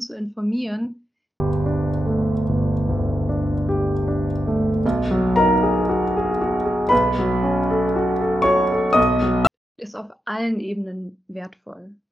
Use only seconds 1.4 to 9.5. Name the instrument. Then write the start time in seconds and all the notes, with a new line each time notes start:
grand piano
Already playing: G1 D2 D4 G4 B4
1.66 D4
2.07 A3
2.49 G1
2.89 D2
3.29 D4
3.69 G4
4.08 D4
4.47 A3
4.86 B1
5.11 F#3
5.36 D#4 A#4 A#5
5.63 G#4
5.89 F#4
6.16 G#4
6.41 F#4
6.65 G#4
6.89 B1 B4 B5
7.19 F#3
7.43 C#4
7.70 A4
7.96 F#4
8.21 A4
8.42 F#4 C#5 C#6
8.72 A4
8.93 B1 D#5 D#6
9.22 F#3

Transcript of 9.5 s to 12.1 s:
ist auf allen Ebenen wertvoll.